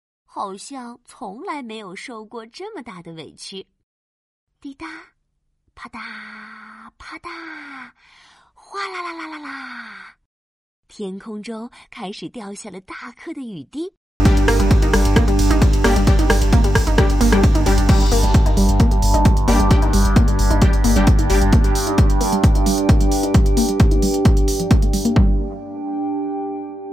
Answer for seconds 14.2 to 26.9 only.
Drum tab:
CC |----------------|----------------|x---------------|----------------|
RD |xxxxxxxxxxxxxxxx|xxxxxxxxxxxxxxxx|----------------|----------------|
HH |xxoxxxoxxxoxxxox|xxoxxxoxxxoxxxox|xxoxxxoxxxoxxxox|xxoxxxoxxxoxxxox|
SD |--r---r-r-----r-|--r---r-r--r----|----------------|----------------|
BD |o---o---o---o---|o---o-o-o---o---|o---o---o---o---|o---o---o---o---|

CC |----------------|----------------|----------------|
RD |----------------|----------------|----------------|
HH |xxoxxxoxxxoxxxox|xxoxxxoxxxoxxxox|----------------|
SD |----------------|----------------|----------------|
BD |o---o---o---o---|o---o---o---o---|o---------------|